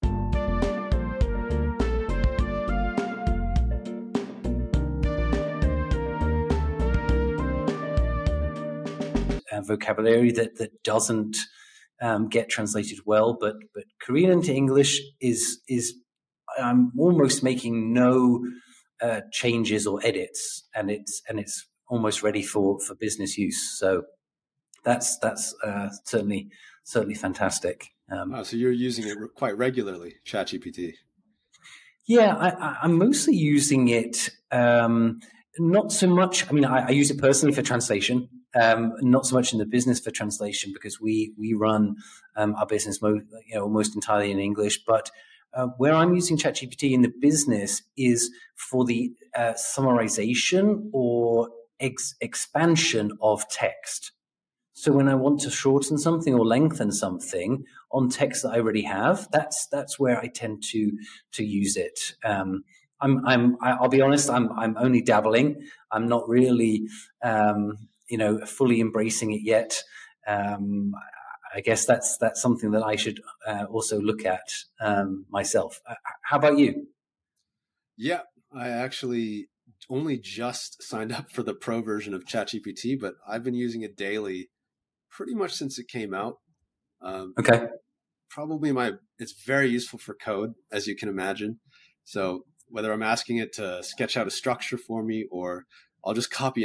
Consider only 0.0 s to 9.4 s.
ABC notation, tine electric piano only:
X:1
M:4/4
L:1/8
Q:1/4=102
K:Gm
V:1 name="Tine electric piano"
[G,B,Fa]8 | [G,B,FA]8 | [E,CDB]8 | [E,CDB]8 |]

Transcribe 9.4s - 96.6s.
uh, vocabulary that that doesn't um, get translated well. But but Korean into English is is I'm almost making no uh, changes or edits, and it's and it's almost ready for for business use. So that's that's uh, certainly certainly fantastic. Um, wow, so you're using it quite regularly, ChatGPT. Yeah, I, am mostly using it. Um, not so much. I mean, I, I, use it personally for translation. Um, not so much in the business for translation because we we run um, our business mo- you know almost entirely in English. But uh, where I'm using ChatGPT in the business is for the uh, summarization or ex- expansion of text. So when I want to shorten something or lengthen something on text that I already have, that's that's where I tend to to use it. Um, I'm I'm I'll be honest, I'm I'm only dabbling. I'm not really um, you know fully embracing it yet. Um, I guess that's that's something that I should uh, also look at um, myself. Uh, how about you? Yeah, I actually only just signed up for the pro version of ChatGPT, but I've been using it daily pretty much since it came out. Um, okay. Probably my it's very useful for code, as you can imagine. So whether I'm asking it to sketch out a structure for me or I'll just copy